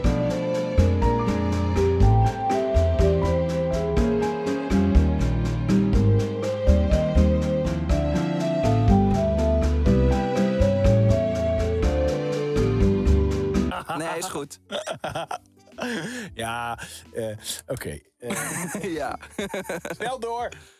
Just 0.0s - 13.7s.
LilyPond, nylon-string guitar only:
\new Staff \with { instrumentName = "Nylon-string guitar" } { \time 4/4 \key a \minor \tempo 4 = 122 << { <f a d'>4. <aes c' d'>4 <aes c' d'>4 <c' g' b'>8~ | <c' g' b'>4 <c' g' b'>4 <c' g'>2 | <des' aes' c''>8 r8 <des' aes' c''>8 <g des' f'>2 <g c' ees'>8~ | <g c' ees'>4 r8 <g c' ees'>4 <g c' ees'>4 <f c' e'>8~ |
<f c' e'>8 <f c' e'>4 <b f' a'>4. <b f' a'>4 | <g b e'>4 <g b e'>8 r8 <g cis' e'>2 | <a c' f'>4 r8 <f b d'>2 <g b e'>8 | } \\ { b,2 bes,2 | a2 e2 | bes2 ees2 | aes,2 ees2 |
d2 g2 | c2 a,2 | d2 g,2 | } >> }